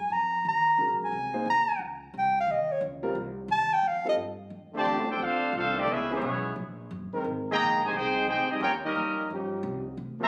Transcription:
0.00 0.14 G#5 loud
0.10 0.43 F2 medium
0.10 0.45 A#5 loud
0.45 0.77 D#2 loud
0.45 0.98 A#5 loud
0.78 0.90 C#2 loud
0.78 1.12 G#3 medium
0.78 1.12 C#4 medium
0.78 1.12 F#4 medium
0.78 1.13 A#4 medium
0.90 1.00 A#1 medium
1.00 1.11 F#1 medium
1.00 1.45 G#5 loud
1.12 1.45 C2 medium
1.33 1.45 A#3 medium
1.33 1.45 D#4 medium
1.33 1.45 G#4 medium
1.33 1.45 C5 medium
1.45 1.66 D#2 medium
1.50 1.80 A#5 loud
1.67 muted upright bass stroke soft
1.79 2.13 C#2 medium
2.14 2.46 C2 loud
2.18 2.37 G5 loud
2.40 2.52 F5 loud
2.47 2.80 D#2 loud
2.51 2.73 D#5 medium
2.72 2.83 C#5 loud
2.81 3.15 C#2 loud
3.03 3.15 G3 medium
3.03 3.14 C4 medium
3.03 3.15 F4 medium
3.03 3.14 A#4 loud
3.15 3.48 C2 medium
3.48 3.82 D#2 loud
3.48 3.75 A5 loud
3.74 3.89 G5 loud
3.82 4.16 F2 loud
3.87 4.08 F5 loud
4.05 4.16 G3 medium
4.05 4.17 C4 medium
4.05 4.17 F4 medium
4.05 4.17 A4 medium
4.09 4.15 D#5 loud
4.16 4.50 G2 loud
4.50 4.84 F2 medium
4.72 5.05 C3 medium
4.72 5.05 D3 loud
4.72 5.05 A3 medium
4.72 5.19 A3 medium
4.72 5.18 D4 loud
4.72 5.18 F4 loud
4.72 5.19 G4 loud
4.72 5.07 G4 loud
4.72 5.07 C5 loud
4.72 5.07 D5 loud
4.72 5.07 A5 loud
4.85 5.19 E2 loud
5.08 5.20 C4 medium
5.08 5.20 D4 medium
5.08 5.22 D4 medium
5.08 5.21 G4 medium
5.08 5.21 A4 medium
5.08 5.21 C5 medium
5.08 5.22 G5 loud
5.19 5.52 D2 loud
5.19 5.55 C4 medium
5.19 5.55 D4 medium
5.19 5.56 D4 medium
5.19 5.55 F4 medium
5.19 5.56 A4 medium
5.19 5.55 C5 medium
5.19 5.55 F5 loud
5.53 5.87 C2 loud
5.53 5.76 C4 medium
5.53 5.75 D4 medium
5.53 5.76 D4 medium
5.53 5.76 F4 medium
5.53 5.76 A4 medium
5.53 5.76 C5 medium
5.53 5.76 F5 loud
5.76 5.88 D3 medium
5.76 5.89 A3 medium
5.76 5.89 C4 medium
5.76 5.89 D4 medium
5.76 5.90 G4 medium
5.76 5.90 A4 medium
5.76 5.90 D5 medium
5.87 6.21 C#2 loud
5.87 6.08 G#3 medium
5.87 6.11 B3 medium
5.87 6.11 E4 medium
5.87 6.12 G#4 medium
5.92 6.12 C#4 medium
5.92 6.12 B4 medium
5.92 6.12 E5 loud
6.09 6.18 E3 loud
6.09 6.53 E3 medium
6.09 6.53 G#3 medium
6.09 6.19 B3 loud
6.09 6.18 C#4 medium
6.09 6.53 C#4 medium
6.09 6.19 G#4 loud
6.14 6.56 B3 medium
6.14 6.55 E4 medium
6.14 6.55 G#4 medium
6.14 6.55 C#5 medium
6.22 6.55 B1 loud
6.56 6.89 A#1 medium
6.91 7.11 F#1 medium
7.13 7.56 D#3 loud
7.13 7.57 G#3 medium
7.13 7.56 C4 medium
7.13 7.56 A#4 loud
7.13 muted upright bass stroke soft
7.24 7.57 G#1 medium
7.51 7.81 D#3 medium
7.51 7.81 G#3 loud
7.51 7.80 A#3 loud
7.51 7.81 G#4 loud
7.51 7.81 D#5 loud
7.51 7.81 G5 loud
7.51 7.81 A#5 loud
7.60 7.92 A#1 loud
7.84 7.94 C3 medium
7.84 7.94 D#3 medium
7.84 7.94 G#3 medium
7.84 7.94 D#4 medium
7.84 7.94 G4 medium
7.84 7.95 C5 medium
7.84 7.94 G#5 loud
7.92 8.25 C2 loud
7.92 8.26 D#4 medium
7.92 8.26 G5 loud
7.96 8.27 C4 medium
7.96 8.27 D#4 medium
7.96 8.26 G#4 medium
7.96 8.27 G#4 medium
7.96 8.26 C5 loud
8.27 8.47 D2 medium
8.27 8.49 C4 medium
8.27 8.48 D#4 medium
8.27 8.49 G4 medium
8.27 8.48 G#4 medium
8.27 8.48 C5 medium
8.27 8.48 G5 loud
8.31 8.49 D#4 medium
8.50 8.61 G3 medium
8.50 8.61 C4 medium
8.50 8.61 D#4 medium
8.50 8.61 G4 medium
8.50 8.61 G#4 medium
8.50 8.61 D#5 medium
8.50 muted upright bass stroke soft
8.61 8.94 D#2 medium
8.61 8.72 A#3 medium
8.61 8.72 C#4 medium
8.61 8.71 F4 medium
8.61 8.72 G4 medium
8.61 8.71 A#4 medium
8.61 8.71 C#5 medium
8.61 8.71 G5 loud
8.84 9.26 G3 medium
8.84 9.26 A#3 medium
8.84 9.27 C#4 medium
8.84 9.26 D#4 medium
8.84 9.27 G4 medium
8.84 9.27 A#4 medium
8.84 9.27 D#5 medium
8.95 9.28 F2 medium
9.30 9.62 G2 medium
9.30 9.82 F3 medium
9.30 9.81 C#4 medium
9.30 9.81 D#4 medium
9.30 9.81 G4 loud
9.63 9.96 C2 loud
9.97 10.27 D2 medium
10.19 10.27 C3 medium
10.19 10.27 F3 medium
10.19 10.27 A#3 medium
10.19 10.27 F4 medium
10.19 10.27 C5 medium
10.19 10.27 E5 loud
10.19 10.27 A#5 loud

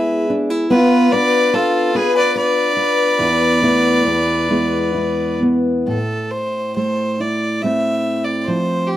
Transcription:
0.00 0.70 G#3 medium
0.00 0.70 B3 medium
0.00 0.29 E4 medium
0.00 0.70 G#4 medium
0.00 0.30 B4 medium
0.00 0.29 E5 medium
0.30 0.50 D4 medium
0.50 0.79 E4 soft
0.70 3.63 B3 medium
0.70 1.14 F4 medium
0.70 1.14 B4 medium
0.70 1.13 B4 loud
1.12 1.93 D4 medium
1.12 1.52 F4 medium
1.12 1.56 B4 medium
1.12 1.95 B4 medium
1.12 1.56 D5 loud
1.53 1.94 F4 medium
1.53 1.97 F4 medium
1.53 1.98 A4 medium
1.95 3.28 D4 medium
1.95 2.75 F4 medium
1.95 2.14 G#4 medium
1.95 2.35 B4 medium
1.95 2.16 B4 medium
2.15 2.35 B4 medium
2.15 2.36 D5 loud
2.35 3.19 B4 medium
2.35 5.38 B4 medium
2.35 5.39 D5 loud
2.76 3.28 F4 medium
3.19 4.04 E2 medium
3.19 3.63 E4 medium
3.62 4.14 A3 medium
3.62 4.14 B3 medium
3.62 4.51 E4 medium
4.05 5.96 E2 medium
4.50 5.96 G#3 medium
4.50 5.41 B3 soft
4.50 4.94 E4 medium
4.94 7.20 E4 medium
5.42 5.96 B3 medium
5.87 8.48 A2 medium
5.87 6.32 A4 medium
6.30 6.75 C5 medium
6.76 7.63 A3 soft
6.76 7.22 C5 medium
7.20 7.64 E4 soft
7.20 7.63 D5 medium
7.62 8.96 A3 soft
7.62 8.96 C4 soft
7.62 8.57 E4 medium
7.62 8.26 E5 medium
8.24 8.41 D5 medium
8.41 8.89 C5 medium
8.41 8.46 D5 medium
8.48 8.96 F3 medium
8.87 8.96 G4 medium

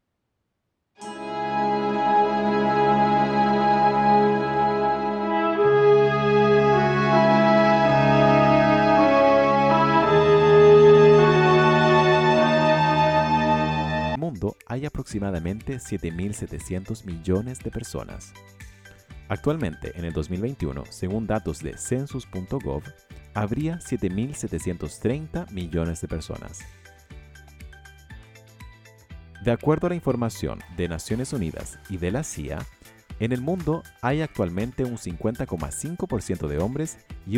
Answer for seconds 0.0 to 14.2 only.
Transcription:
1.01 5.37 C#2 soft
1.01 5.18 G#3 soft
1.01 5.18 E4 soft
1.01 5.37 G#4 soft
1.01 5.37 G#5 soft
1.01 triangle soft
5.22 5.60 E4 soft
5.62 10.03 C#2 soft
5.62 7.87 C#3 soft
5.62 6.77 G#4 medium
5.62 10.03 E5 soft
5.62 10.03 G#5 soft
6.02 8.24 C#4 soft
6.39 7.50 G#4 soft
6.76 7.13 F#4 medium
6.76 8.97 E5 soft
7.12 7.87 E4 medium
7.12 9.33 G#5 soft
7.51 8.61 G#4 soft
7.87 10.10 C#3 soft
7.87 8.95 D#4 medium
8.25 10.11 C#4 soft
8.62 9.70 G#4 soft
8.97 9.70 C#4 medium
8.97 10.11 E5 soft
9.34 10.10 G#5 soft
9.70 10.07 E4 medium
9.70 10.10 G#4 soft
10.07 14.15 D#2 medium
10.07 12.36 D#3 medium
10.07 11.17 G#4 medium
10.07 14.15 D#5 soft
10.07 14.15 A5 medium
10.45 12.76 A3 soft
10.82 11.96 D#5 soft
11.19 12.37 F#4 medium
11.19 13.56 A4 soft
11.58 13.96 D#6 soft
11.97 13.16 D#5 soft
12.37 14.15 D#3 soft
12.37 13.58 D#4 medium
12.77 14.15 A3 soft
13.17 14.15 D#5 soft
13.57 14.15 A4 soft
13.98 14.15 D#6 soft

